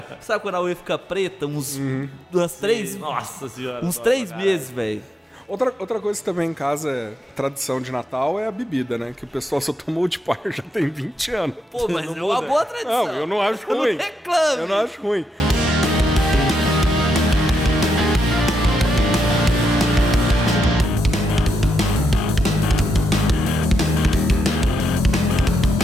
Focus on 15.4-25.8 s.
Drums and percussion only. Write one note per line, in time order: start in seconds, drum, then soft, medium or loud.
15.50 kick loud
15.50 crash medium
15.83 snare loud
15.83 open hi-hat medium
16.00 kick medium
16.16 kick loud
16.16 open hi-hat medium
16.33 kick medium
16.49 snare loud
16.49 open hi-hat medium
16.83 kick loud
17.16 snare loud
17.16 open hi-hat medium
17.33 kick medium
17.49 kick loud
17.49 open hi-hat medium
17.66 kick medium
17.82 snare loud
17.82 open hi-hat medium
18.15 kick loud
18.15 open hi-hat medium
18.48 snare loud
18.48 open hi-hat medium
18.65 kick medium
18.81 kick loud
18.81 open hi-hat medium
18.98 kick medium
19.14 snare loud
19.14 open hi-hat medium
19.47 kick loud
19.47 open hi-hat medium
19.81 snare loud
19.81 open hi-hat medium
19.97 kick medium
20.14 kick loud
20.14 open hi-hat medium
20.30 kick medium
20.47 snare medium
20.64 floor tom loud
20.80 kick loud
20.80 open hi-hat medium
20.97 open hi-hat medium
21.05 kick medium
21.13 snare loud
21.13 open hi-hat medium
21.29 open hi-hat soft
21.38 kick medium
21.46 kick medium
21.46 open hi-hat medium
21.63 kick medium
21.63 open hi-hat soft
21.79 snare loud
21.79 open hi-hat medium
21.96 open hi-hat medium
22.12 kick loud
22.12 open hi-hat medium
22.29 open hi-hat medium
22.37 kick medium
22.45 snare loud
22.45 open hi-hat medium
22.62 open hi-hat medium
22.71 kick medium
22.78 kick loud
22.78 open hi-hat medium
22.95 kick medium
22.95 open hi-hat soft
23.12 snare loud
23.12 open hi-hat medium
23.29 kick loud
23.29 open hi-hat medium
23.46 open hi-hat medium
23.63 open hi-hat medium
23.71 kick medium
23.79 snare loud
23.79 open hi-hat medium
23.97 open hi-hat medium
24.05 kick medium
24.13 kick medium
24.13 open hi-hat medium
24.30 kick medium
24.30 open hi-hat soft
24.46 snare loud
24.46 open hi-hat medium
24.63 kick loud
24.63 open hi-hat medium
24.80 open hi-hat medium
24.96 open hi-hat medium
25.05 kick medium
25.14 snare loud
25.14 open hi-hat medium
25.31 open hi-hat medium
25.39 kick medium
25.47 kick medium
25.47 open hi-hat medium
25.64 kick medium
25.64 open hi-hat medium